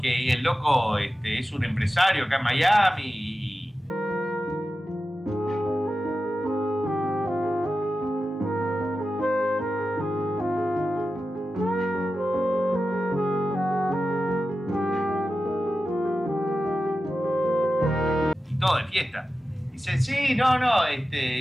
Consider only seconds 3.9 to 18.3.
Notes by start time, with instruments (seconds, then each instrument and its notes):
Already playing: felt piano G2 D#3 F3 G3, flugelhorn A#4
4.08 felt piano F3
4.47 felt piano D#3
4.87 felt piano F3
5.26 felt piano G#2 F3, flugelhorn G#4
5.46 felt piano C4
5.65 felt piano C4 D#4
5.85 felt piano G#4, flugelhorn A#4
6.05 felt piano D#4
6.24 felt piano G#4
6.43 felt piano C4, flugelhorn G#4
6.83 felt piano D#3 F3, flugelhorn G4
7.03 felt piano C4
7.23 felt piano C4 D#4, flugelhorn F4
7.43 felt piano G#4
7.63 felt piano D#3 D#4, flugelhorn G#4
7.82 felt piano G#4
8.01 felt piano C4
8.21 felt piano G#4
8.40 felt piano G#2 F3, flugelhorn A#4
8.61 felt piano C4
8.80 felt piano C4 D#4
8.96 felt piano G#4, flugelhorn A#4
9.02 flugelhorn G#4
9.19 felt piano D#4, flugelhorn C5
9.39 felt piano G#4
9.59 felt piano C4, flugelhorn A#4
9.78 felt piano G#4
9.97 felt piano D#3 F3, flugelhorn G#4
10.17 felt piano C4
10.37 felt piano C4 D#4, flugelhorn F4
10.57 felt piano G#4
10.76 felt piano D#3 D#4
10.96 felt piano G#4
11.15 felt piano C4
11.35 felt piano G#4
11.54 felt piano F#2 F#3
11.59 flugelhorn A#4
11.74 felt piano A#3
11.94 felt piano F#3 C#4
12.14 felt piano G#4, flugelhorn C5
12.33 felt piano A#3 C#4
12.53 felt piano G#4
12.72 felt piano F#3 A#3, flugelhorn A#4
12.92 felt piano G#4
13.11 felt piano C#3 F#3, flugelhorn G#4
13.31 felt piano A#3
13.50 felt piano F#3 C#4
13.55 flugelhorn F#4
13.70 felt piano G#4
13.89 felt piano C#3 C#4
13.93 flugelhorn A#4
14.10 felt piano G#4
14.28 felt piano F#3 A#3
14.49 felt piano G#4
14.67 felt piano G2 F3
14.72 flugelhorn G4
14.88 felt piano A#3
15.07 felt piano F3 D#4
15.29 flugelhorn G#4
15.45 felt piano A#3 D#4
15.67 felt piano G4
15.85 felt piano F3 A#3, flugelhorn F4
16.05 felt piano G4
16.25 felt piano D#3 F3, flugelhorn G4
16.45 felt piano A#3
16.64 felt piano F3 D#4
16.85 felt piano G4
17.04 felt piano D#3 D#4, flugelhorn C5
17.24 felt piano G4
17.43 felt piano F3 A#3
17.62 felt piano G4
17.81 felt piano D#1 D#2 A#3, string section D#3 G3 A#3 G4, cello D#4
17.87 flugelhorn A#4
18.01 felt piano A#2
18.22 felt piano D#3 A#3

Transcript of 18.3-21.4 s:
y todo de fiesta. Dice, sí, no, no, este,